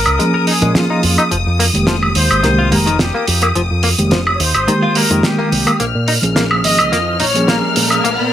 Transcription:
0.00 0.43 A#4 loud
0.00 5.81 D#6 medium
0.06 0.17 C#2 medium
0.06 closed hi-hat medium
0.06 high woodblock medium
0.19 0.58 F3 medium
0.19 0.24 G#3 medium
0.19 0.59 A#3 medium
0.19 0.59 C#4 medium
0.19 0.59 G#4 loud
0.19 closed hi-hat medium
0.34 0.44 A#4 medium
0.47 0.52 D#4 medium
0.47 0.73 G#4 medium
0.47 open hi-hat medium
0.61 0.73 A#2 loud
0.61 1.29 F3 medium
0.61 0.72 G#3 medium
0.61 1.30 A#3 medium
0.61 1.30 C#4 medium
0.61 1.30 G#4 medium
0.61 closed hi-hat medium
0.75 1.31 F4 medium
0.75 snare loud
0.75 closed hi-hat medium
0.90 1.00 D#4 medium
1.03 1.15 F2 medium
1.03 open hi-hat loud
1.18 1.22 D#4 medium
1.18 closed hi-hat medium
1.18 high woodblock medium
1.31 1.43 F1 medium
1.31 1.36 F3 medium
1.31 closed hi-hat medium
1.46 1.69 F2 loud
1.60 1.64 A#3 medium
1.60 open hi-hat loud
1.73 2.12 F1 medium
1.73 2.40 D#3 medium
1.73 2.40 G#3 medium
1.73 2.41 A#3 medium
1.73 2.41 G4 medium
1.73 closed hi-hat medium
1.87 1.95 F3 medium
1.87 snare loud
1.87 closed hi-hat medium
2.03 high woodblock medium
2.15 2.28 D#2 loud
2.15 2.68 C5 loud
2.15 open hi-hat loud
2.31 2.41 G#1 medium
2.31 closed hi-hat medium
2.31 high woodblock medium
2.43 2.73 C2 medium
2.43 2.68 D#3 medium
2.43 2.48 D#3 medium
2.43 2.68 G#3 medium
2.43 2.69 A#3 medium
2.43 2.69 G4 loud
2.43 snare soft
2.43 closed hi-hat medium
2.59 2.68 F4 medium
2.71 3.10 F1 medium
2.71 2.86 D#3 medium
2.71 2.86 G#3 medium
2.71 2.76 A#3 medium
2.71 2.87 A#3 medium
2.71 2.87 G4 loud
2.71 3.00 A#4 medium
2.71 open hi-hat loud
2.86 2.96 D#3 medium
2.86 closed hi-hat medium
2.99 3.56 G4 medium
2.99 snare loud
2.99 closed hi-hat medium
3.15 3.24 A#3 medium
3.28 3.51 F2 medium
3.28 open hi-hat loud
3.42 3.46 A#3 medium
3.42 closed hi-hat medium
3.42 high woodblock medium
3.55 3.68 F1 loud
3.55 3.60 F3 medium
3.55 closed hi-hat medium
3.71 3.93 F2 loud
3.83 3.88 A#3 medium
3.83 open hi-hat loud
3.98 4.36 F1 medium
3.98 4.12 D#3 medium
3.98 4.12 G#3 medium
3.98 4.12 A#3 medium
3.98 4.12 G4 medium
3.98 closed hi-hat medium
4.11 4.19 F3 medium
4.11 snare loud
4.11 closed hi-hat medium
4.27 high woodblock medium
4.33 4.40 C#5 medium
4.40 4.52 D#2 loud
4.40 4.96 C5 loud
4.40 open hi-hat loud
4.54 4.65 G#1 medium
4.54 closed hi-hat medium
4.54 high woodblock medium
4.67 5.07 D#3 medium
4.67 4.72 D#3 medium
4.67 5.07 G#3 medium
4.67 5.07 A#3 medium
4.67 5.08 G4 loud
4.67 closed hi-hat medium
4.83 4.93 F4 medium
4.95 5.00 A#3 medium
4.95 5.24 A#4 loud
4.95 open hi-hat loud
5.10 5.21 F2 loud
5.10 5.78 D#3 medium
5.10 5.21 D#3 medium
5.10 5.78 G#3 medium
5.10 5.79 A#3 medium
5.10 5.79 G4 medium
5.10 closed hi-hat medium
5.23 5.80 G4 medium
5.23 snare loud
5.23 closed hi-hat medium
5.39 5.49 A#3 medium
5.52 5.64 C2 medium
5.52 open hi-hat loud
5.67 5.71 A#3 medium
5.67 closed hi-hat medium
5.67 high woodblock medium
5.79 5.92 A#1 medium
5.79 5.84 A#3 medium
5.79 8.33 F6 medium
5.79 closed hi-hat medium
5.79 riser medium
5.95 6.17 A#2 medium
6.08 6.13 D#4 medium
6.08 open hi-hat loud
6.22 6.60 A#1 medium
6.22 6.89 F3 medium
6.22 6.89 A#3 medium
6.22 6.89 C#4 medium
6.22 6.90 G#4 medium
6.22 closed hi-hat medium
6.36 6.43 A#3 medium
6.36 snare loud
6.36 closed hi-hat medium
6.51 high woodblock medium
6.64 6.76 G#1 loud
6.64 7.16 D#5 loud
6.64 open hi-hat loud
6.79 6.90 C#2 medium
6.79 closed hi-hat medium
6.79 high woodblock medium
6.92 7.22 F2 medium
6.92 6.97 A#3 medium
6.92 snare soft
6.92 closed hi-hat medium
7.20 7.58 A#1 loud
7.20 7.25 D#4 medium
7.20 7.48 C#5 loud
7.20 open hi-hat loud
7.34 8.01 F3 medium
7.34 8.01 A#3 medium
7.34 8.01 C#4 medium
7.34 8.02 G#4 medium
7.34 closed hi-hat medium
7.48 7.56 A#3 medium
7.48 8.04 A#4 medium
7.48 snare loud
7.48 closed hi-hat medium
7.76 7.99 A#2 medium
7.76 open hi-hat loud
7.90 closed hi-hat medium
7.90 high woodblock medium
8.04 8.16 A#1 loud
8.04 8.09 A#3 medium
8.04 closed hi-hat medium
8.19 8.33 A#2 loud

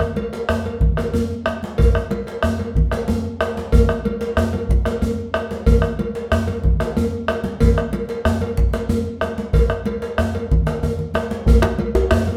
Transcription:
0.00 bombo rim medium
0.00 djembe slap soft
0.00 djembe tone medium
0.16 cowbell soft
0.16 high conga medium
0.33 cowbell soft
0.33 djembe slap medium
0.49 bombo rim medium
0.49 djembe tone medium
0.49 djembe bass medium
0.66 cowbell soft
0.66 high conga soft
0.80 bombo low medium
0.80 djembe slap soft
0.80 low conga medium
0.97 bombo rim medium
0.97 cowbell soft
0.97 djembe slap soft
0.97 djembe tone medium
1.14 cowbell soft
1.14 high conga medium
1.14 djembe bass medium
1.31 djembe slap soft
1.46 bombo rim medium
1.46 djembe slap soft
1.46 djembe tone medium
1.46 high conga soft
1.63 djembe slap medium
1.63 high conga medium
1.78 bombo low medium
1.78 cowbell medium
1.78 djembe slap soft
1.78 high conga soft
1.78 low conga medium
1.78 djembe bass medium
1.95 bombo rim medium
1.95 high conga soft
1.95 djembe tone medium
2.11 bombo rim soft
2.11 cowbell soft
2.11 djembe slap soft
2.11 high conga medium
2.27 cowbell soft
2.27 djembe slap medium
2.43 bombo rim medium
2.43 djembe tone medium
2.43 djembe bass medium
2.59 cowbell soft
2.59 high conga medium
2.75 bombo low medium
2.75 low conga medium
2.92 bombo rim medium
2.92 cowbell soft
2.92 djembe slap medium
2.92 djembe tone medium
2.92 high conga soft
3.08 cowbell soft
3.08 high conga medium
3.08 djembe bass medium
3.25 high conga soft
3.41 bombo rim medium
3.41 cowbell soft
3.41 djembe tone medium
3.57 djembe slap medium
3.57 high conga medium
3.72 bombo low medium
3.72 cowbell medium
3.72 low conga medium
3.72 djembe bass medium
3.89 bombo rim medium
3.89 djembe slap soft
3.89 djembe tone medium
4.05 cowbell soft
4.05 high conga medium
4.21 cowbell soft
4.21 djembe slap medium
4.37 bombo rim medium
4.37 djembe tone medium
4.37 djembe bass medium
4.53 cowbell soft
4.53 high conga medium
4.69 bombo low medium
4.69 djembe slap soft
4.69 low conga medium
4.85 bombo rim medium
4.85 cowbell soft
4.85 djembe slap medium
4.85 djembe tone medium
5.02 cowbell soft
5.02 high conga medium
5.02 djembe bass medium
5.19 djembe slap soft
5.34 bombo rim medium
5.34 cowbell soft
5.34 djembe slap soft
5.34 djembe tone medium
5.34 high conga soft
5.51 djembe slap medium
5.51 high conga medium
5.66 bombo low medium
5.66 cowbell medium
5.66 djembe bass medium
5.66 low conga medium
5.82 bombo rim medium
5.82 djembe slap soft
5.82 djembe tone medium
5.99 cowbell soft
5.99 high conga medium
6.15 cowbell soft
6.15 djembe slap medium
6.32 bombo rim loud
6.32 djembe tone medium
6.32 djembe bass medium
6.47 cowbell soft
6.47 high conga medium
6.64 bombo low medium
6.64 djembe slap soft
6.64 low conga medium
6.80 bombo rim medium
6.80 cowbell soft
6.80 djembe slap medium
6.80 djembe tone medium
6.97 cowbell medium
6.97 high conga medium
6.97 djembe bass medium
7.13 djembe slap soft
7.28 bombo rim medium
7.28 cowbell soft
7.28 djembe slap soft
7.28 high conga soft
7.28 djembe tone medium
7.44 djembe slap medium
7.44 high conga medium
7.60 bombo low medium
7.60 cowbell medium
7.60 djembe bass medium
7.60 low conga medium
7.77 bombo rim medium
7.77 djembe slap soft
7.77 djembe tone medium
7.93 cowbell soft
7.93 high conga medium
8.09 cowbell soft
8.09 djembe slap medium
8.25 bombo rim medium
8.25 djembe tone medium
8.25 djembe bass medium
8.41 cowbell soft
8.41 high conga soft
8.57 bombo low medium
8.57 djembe slap soft
8.57 low conga medium
8.73 bombo rim medium
8.73 cowbell soft
8.73 djembe slap medium
8.73 djembe tone medium
8.89 cowbell soft
8.89 high conga medium
8.89 djembe bass medium
9.05 djembe slap soft
9.21 bombo rim medium
9.21 cowbell soft
9.21 djembe slap soft
9.21 djembe tone medium
9.21 high conga soft
9.38 djembe slap soft
9.38 high conga medium
9.53 bombo rim soft
9.53 bombo low medium
9.53 cowbell medium
9.53 djembe slap soft
9.53 high conga soft
9.53 low conga medium
9.53 djembe bass medium
9.70 bombo rim medium
9.70 djembe slap soft
9.70 djembe tone soft
9.86 cowbell soft
9.86 djembe slap soft
9.86 high conga medium
10.02 bombo rim soft
10.02 cowbell soft
10.02 djembe slap medium
10.18 bombo rim medium
10.18 djembe tone medium
10.18 djembe bass medium
10.35 cowbell soft
10.35 high conga medium
10.51 bombo low medium
10.51 djembe slap soft
10.51 low conga medium
10.67 bombo rim medium
10.67 cowbell soft
10.67 djembe slap medium
10.67 djembe tone medium
10.67 low conga soft
10.83 bombo rim soft
10.83 cowbell soft
10.83 djembe slap soft
10.83 djembe bass medium
10.83 low conga soft
10.99 djembe slap soft
10.99 low conga medium
11.14 bombo rim medium
11.14 cowbell soft
11.14 high conga medium
11.14 djembe tone medium
11.31 djembe slap medium
11.31 high conga medium
11.46 bombo low loud
11.46 cowbell medium
11.46 low conga medium
11.46 djembe bass medium
11.62 bombo rim loud
11.62 djembe slap medium
11.62 djembe slap soft
11.62 djembe tone medium
11.79 cowbell soft
11.79 high conga medium
11.95 cowbell soft
11.95 djembe slap medium
11.95 djembe tone medium
12.11 bombo rim loud
12.11 djembe slap medium
12.11 djembe tone medium
12.11 djembe bass loud
12.27 cowbell soft
12.27 high conga soft

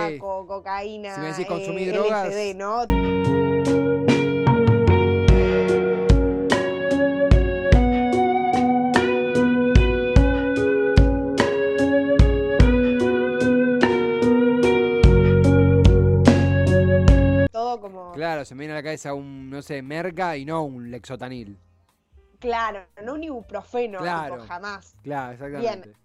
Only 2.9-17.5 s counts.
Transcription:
2.90 5.24 F#2 medium
2.90 4.03 A#4 medium
3.24 4.05 C#3 soft
3.24 closed hi-hat soft
3.65 5.25 C#4 soft
3.65 cross-stick soft
3.65 closed hi-hat medium
4.07 5.25 C#3 soft
4.07 4.89 A#4 medium
4.07 snare soft
4.47 5.26 A#3 soft
4.47 5.24 A#5 medium
4.47 high tom medium
4.68 mid tom medium
4.87 5.27 F#4 soft
4.87 6.57 A#4 medium
4.87 mid tom medium
5.28 7.68 F#3 medium
5.28 kick medium
5.28 crash medium
5.68 6.49 F#4 soft
5.68 closed hi-hat soft
6.09 6.89 C#4 soft
6.09 kick medium
6.09 closed hi-hat soft
6.50 7.30 F#4 soft
6.50 7.29 C#5 medium
6.50 cross-stick medium
6.50 closed hi-hat medium
6.91 7.70 C#4 soft
6.91 closed hi-hat soft
7.31 7.71 F#4 soft
7.31 7.74 C#5 medium
7.31 kick medium
7.31 closed hi-hat soft
7.72 8.52 B3 medium
7.72 8.99 F#5 medium
7.72 kick medium
7.72 closed hi-hat medium
8.12 8.93 F#4 medium
8.12 closed hi-hat soft
8.53 9.34 B3 soft
8.53 cross-stick soft
8.53 closed hi-hat soft
8.94 9.74 F#4 soft
8.94 9.77 B4 medium
8.94 cross-stick medium
8.94 closed hi-hat medium
9.35 10.14 B3 soft
9.35 closed hi-hat soft
9.76 10.15 F#4 soft
9.76 11.44 B4 medium
9.76 kick medium
9.76 closed hi-hat soft
10.16 10.96 C#4 medium
10.16 kick medium
10.16 closed hi-hat medium
10.56 11.36 G#4 medium
10.56 closed hi-hat soft
10.96 11.77 C#4 medium
10.96 kick medium
10.96 closed hi-hat soft
11.37 12.17 G#4 soft
11.37 12.16 C#5 medium
11.37 cross-stick loud
11.37 closed hi-hat medium
11.78 12.58 C#4 soft
11.78 closed hi-hat soft
12.19 12.59 G#4 medium
12.19 12.62 C#5 medium
12.19 kick medium
12.19 closed hi-hat medium
12.59 13.40 B3 medium
12.59 13.83 B4 medium
12.59 kick medium
12.59 closed hi-hat medium
13.00 13.81 F#4 medium
13.00 closed hi-hat soft
13.40 14.20 B3 soft
13.40 closed hi-hat soft
13.81 14.61 F#4 soft
13.81 14.64 A#4 medium
13.81 cross-stick loud
13.81 closed hi-hat medium
14.22 15.01 B3 medium
14.22 closed hi-hat soft
14.63 15.03 F#4 medium
14.63 16.32 A#4 medium
14.63 closed hi-hat medium
15.04 17.45 F#1 medium
15.04 15.84 F#3 medium
15.04 kick medium
15.04 closed hi-hat medium
15.44 16.25 C#4 medium
15.44 closed hi-hat soft
15.85 16.65 F#3 soft
15.85 kick medium
15.85 closed hi-hat soft
16.26 17.06 C#4 soft
16.26 17.09 C#5 medium
16.26 snare loud
16.26 closed hi-hat medium
16.66 17.46 F#3 soft
16.66 closed hi-hat soft
17.08 17.47 C#4 medium
17.08 17.47 C#5 medium
17.08 kick medium
17.08 closed hi-hat medium

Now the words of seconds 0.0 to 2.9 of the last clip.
paco, cocaína, Si me decís consumir eh, drogas- ¿no?